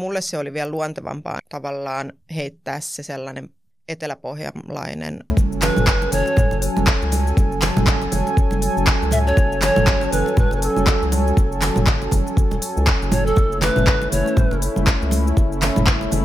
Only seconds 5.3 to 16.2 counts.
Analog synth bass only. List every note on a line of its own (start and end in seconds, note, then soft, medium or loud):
5.37 5.70 F#1 loud
5.77 6.07 F#1 loud
6.12 6.22 F#1 loud
6.52 6.68 F#1 loud
6.77 6.93 F#1 medium
7.02 7.32 C#2 medium
7.37 7.70 F#1 loud
7.76 8.07 F#1 loud
8.12 8.22 F#1 loud
8.51 8.68 F#1 loud
8.76 8.93 F#1 medium
9.02 9.32 C#2 medium
9.37 9.70 F#1 loud
9.77 10.07 F#1 loud
10.12 10.22 F#1 loud
10.51 10.68 F#1 loud
10.76 10.93 F#1 medium
11.01 11.32 C#2 medium
11.37 11.70 F#1 loud
11.77 12.07 F#1 loud
12.12 12.22 F#1 loud
12.51 12.59 E1 medium
12.77 12.93 C#2 medium
13.02 13.32 F#1 medium
13.37 13.70 F#1 medium
13.77 14.07 F#1 loud
14.12 14.22 F#1 loud
14.52 14.68 F#1 loud
14.77 14.93 F#1 medium
15.02 15.32 C#2 medium
15.37 15.70 F#1 loud
15.76 16.07 F#1 medium
16.12 16.22 F#1 loud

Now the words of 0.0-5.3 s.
mulle se oli vielä luontevampaa tavallaan heittää se sellainen eteläpohjalainen